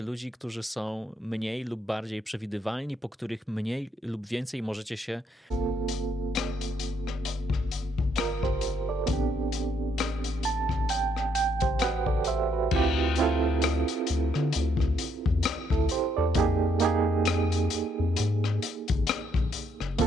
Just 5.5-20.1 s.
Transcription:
5.50 9.04 G1 medium
5.50 9.02 A#3 medium
5.50 9.04 C4 medium
5.50 8.14 F4 medium
5.50 8.15 A4 medium
5.88 closed hi-hat soft
6.35 cross-stick loud
6.35 closed hi-hat medium
6.61 closed hi-hat soft
6.79 closed hi-hat medium
7.07 cross-stick soft
7.25 closed hi-hat medium
7.50 kick medium
7.50 cross-stick soft
7.71 closed hi-hat medium
7.98 kick medium
8.16 8.42 F4 soft
8.16 8.41 A#4 medium
8.16 cross-stick loud
8.16 closed hi-hat medium
8.43 8.86 G4 soft
8.43 8.86 C5 medium
8.43 kick medium
8.43 cross-stick soft
8.61 closed hi-hat medium
8.89 9.32 A4 soft
8.89 9.32 D5 medium
9.06 12.68 A1 medium
9.06 12.67 B3 medium
9.06 12.68 C4 medium
9.06 kick medium
9.06 closed hi-hat medium
9.11 12.69 D4 medium
9.11 11.34 G4 medium
9.52 closed hi-hat soft
9.98 cross-stick medium
9.98 closed hi-hat medium
10.24 closed hi-hat soft
10.43 10.87 A5 medium
10.43 closed hi-hat medium
10.69 kick medium
10.69 cross-stick soft
10.89 11.32 G5 medium
10.89 closed hi-hat medium
11.17 cross-stick soft
11.35 11.77 G5 medium
11.35 closed hi-hat medium
11.60 11.81 G4 soft
11.60 11.80 C5 medium
11.60 kick medium
11.60 closed hi-hat soft
11.79 12.06 F#4 soft
11.79 12.05 B4 medium
11.79 12.23 F#5 medium
11.79 cross-stick loud
11.79 closed hi-hat medium
12.06 12.26 A4 medium
12.06 12.25 D5 medium
12.06 kick medium
12.24 12.51 G4 soft
12.24 12.51 C5 medium
12.24 12.69 E5 medium
12.24 closed hi-hat medium
12.53 12.96 F#4 medium
12.53 12.95 B4 medium
12.71 13.84 D2 medium
12.71 13.09 C4 medium
12.71 13.09 E4 medium
12.71 13.10 F4 medium
12.71 kick loud
12.71 crash medium
12.76 13.11 G4 medium
13.16 14.62 C4 medium
13.16 14.62 E4 medium
13.16 closed hi-hat soft
13.21 14.63 F4 medium
13.21 14.64 A4 medium
13.62 cross-stick loud
13.62 closed hi-hat medium
13.88 closed hi-hat soft
14.07 14.32 D2 medium
14.07 closed hi-hat medium
14.34 14.53 D3 medium
14.34 cross-stick soft
14.53 14.96 D2 medium
14.53 closed hi-hat medium
14.77 kick medium
14.77 cross-stick soft
14.98 closed hi-hat medium
15.26 15.44 E2 medium
15.26 kick loud
15.43 cross-stick loud
15.43 closed hi-hat medium
15.47 15.57 D2 soft
15.70 15.89 D2 medium
15.70 15.90 E4 medium
15.70 15.90 A4 medium
15.70 kick medium
15.70 cross-stick soft
15.89 16.15 G4 medium
15.89 16.15 C5 medium
15.89 closed hi-hat medium
16.17 16.35 E2 medium
16.17 16.60 A4 medium
16.17 16.59 D5 medium
16.35 17.68 F2 medium
16.35 16.72 A#3 medium
16.35 16.73 D#4 medium
16.35 16.73 G4 medium
16.35 kick loud
16.35 closed hi-hat medium
16.39 16.74 G#4 medium
16.80 18.25 A#3 medium
16.80 18.25 D#4 medium
16.80 18.26 G4 medium
16.80 closed hi-hat medium
16.85 18.27 G#4 medium
17.25 cross-stick loud
17.25 closed hi-hat medium
17.52 closed hi-hat soft
17.70 17.84 F2 soft
17.70 closed hi-hat medium
17.99 18.16 F2 medium
18.16 18.59 G#2 medium
18.16 closed hi-hat medium
18.44 cross-stick soft
18.62 closed hi-hat medium
18.88 19.08 G#1 medium
18.88 kick medium
18.88 closed hi-hat soft
19.07 cross-stick loud
19.07 closed hi-hat medium
19.11 19.20 A#1 soft
19.34 19.52 A#1 medium
19.34 kick medium
19.34 cross-stick soft
19.52 closed hi-hat medium
19.80 19.98 F#1 medium
19.80 cross-stick soft
19.98 20.06 G1 loud
19.98 20.06 A#3 medium
19.98 20.06 C4 medium
19.98 20.06 F4 medium
19.98 20.06 A4 medium
19.98 kick loud
19.98 closed hi-hat medium

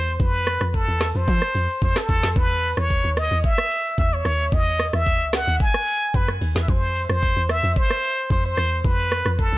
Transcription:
0.00 0.18 E2 medium
0.00 0.22 C5 loud
0.07 shaker medium
0.20 0.58 F2 loud
0.20 0.77 B4 loud
0.20 kick loud
0.20 shaker medium
0.34 shaker medium
0.47 cross-stick loud
0.47 open hi-hat medium
0.47 shaker medium
0.61 0.86 F2 loud
0.61 cross-stick medium
0.61 shaker medium
0.74 1.18 A4 medium
0.74 kick medium
0.74 shaker medium
0.88 1.13 E2 loud
0.88 shaker medium
1.01 cross-stick loud
1.01 snare medium
1.01 open hi-hat medium
1.01 shaker medium
1.15 1.27 F2 medium
1.15 1.83 C5 loud
1.15 shaker medium
1.28 1.41 F3 loud
1.28 kick loud
1.28 shaker medium
1.42 cross-stick medium
1.42 shaker medium
1.55 1.68 F2 medium
1.55 open hi-hat soft
1.55 shaker medium
1.69 shaker soft
1.82 1.95 F2 medium
1.82 1.99 C5 medium
1.82 kick loud
1.82 shaker medium
1.96 2.39 A4 loud
1.96 cross-stick medium
1.96 snare medium
1.96 shaker medium
2.09 2.22 E2 medium
2.09 kick medium
2.09 open hi-hat medium
2.09 shaker medium
2.23 2.35 F2 medium
2.23 snare medium
2.23 shaker medium
2.36 2.74 E2 loud
2.36 2.80 B4 loud
2.36 kick loud
2.36 shaker medium
2.50 shaker medium
2.63 open hi-hat medium
2.63 shaker medium
2.77 3.02 E2 loud
2.77 3.20 C#5 loud
2.77 cross-stick medium
2.77 shaker medium
2.90 kick medium
2.90 shaker medium
3.04 3.29 D#2 medium
3.04 shaker medium
3.17 3.45 D#5 loud
3.17 cross-stick loud
3.17 open hi-hat medium
3.17 shaker medium
3.31 3.43 E2 medium
3.31 shaker medium
3.44 3.95 E5 loud
3.44 kick loud
3.44 shaker medium
3.58 cross-stick loud
3.58 shaker medium
3.71 open hi-hat soft
3.71 shaker medium
3.86 shaker medium
3.98 4.23 E2 loud
3.98 4.15 E5 loud
3.98 kick loud
3.98 shaker medium
4.12 4.55 C#5 loud
4.12 shaker medium
4.25 4.50 D#2 loud
4.25 cross-stick medium
4.25 open hi-hat medium
4.25 shaker medium
4.39 shaker medium
4.52 4.90 E2 loud
4.52 4.94 D#5 loud
4.52 kick loud
4.52 shaker medium
4.66 shaker medium
4.79 cross-stick loud
4.79 open hi-hat medium
4.79 shaker medium
4.93 5.22 E2 loud
4.93 5.36 E5 loud
4.93 cross-stick medium
4.93 shaker medium
5.06 kick medium
5.06 shaker medium
5.20 5.45 C#2 medium
5.20 shaker medium
5.33 5.63 F#5 loud
5.33 cross-stick loud
5.33 snare medium
5.33 open hi-hat medium
5.33 shaker medium
5.47 5.59 D#2 medium
5.47 shaker medium
5.60 6.17 G#5 loud
5.60 kick loud
5.60 shaker medium
5.74 cross-stick medium
5.74 shaker medium
5.88 open hi-hat soft
5.88 shaker medium
6.02 shaker soft
6.14 6.39 F#2 medium
6.14 6.29 B4 loud
6.14 kick loud
6.14 shaker medium
6.28 cross-stick medium
6.28 shaker medium
6.41 6.54 D#2 medium
6.41 open hi-hat medium
6.41 shaker medium
6.55 6.67 E2 medium
6.55 snare medium
6.55 shaker medium
6.63 6.71 E5 medium
6.68 7.06 F2 loud
6.68 7.10 C5 loud
6.68 kick loud
6.68 shaker medium
6.83 shaker medium
6.96 open hi-hat medium
6.96 shaker medium
7.09 7.34 F2 medium
7.09 7.52 C5 loud
7.09 cross-stick medium
7.09 shaker medium
7.23 kick medium
7.23 shaker medium
7.36 7.61 E2 medium
7.36 shaker medium
7.49 7.79 E5 loud
7.49 cross-stick loud
7.49 open hi-hat medium
7.49 shaker medium
7.63 7.75 F2 medium
7.63 shaker medium
7.76 8.31 C5 loud
7.76 kick loud
7.76 shaker medium
7.91 cross-stick loud
7.91 shaker medium
8.04 open hi-hat medium
8.04 shaker medium
8.18 shaker medium
8.30 8.55 F2 loud
8.30 8.44 C5 loud
8.30 kick loud
8.30 shaker medium
8.45 8.87 C5 loud
8.45 shaker medium
8.57 8.82 E2 loud
8.57 cross-stick medium
8.57 open hi-hat medium
8.57 shaker medium
8.72 shaker medium
8.84 9.22 F2 loud
8.84 9.41 B4 loud
8.84 kick loud
8.84 shaker medium
8.99 shaker medium
9.12 cross-stick loud
9.12 open hi-hat medium
9.12 shaker medium
9.26 9.51 F2 loud
9.26 cross-stick medium
9.26 shaker medium
9.39 9.57 A4 medium
9.39 kick medium
9.39 shaker medium
9.53 9.57 C2 medium
9.53 shaker medium

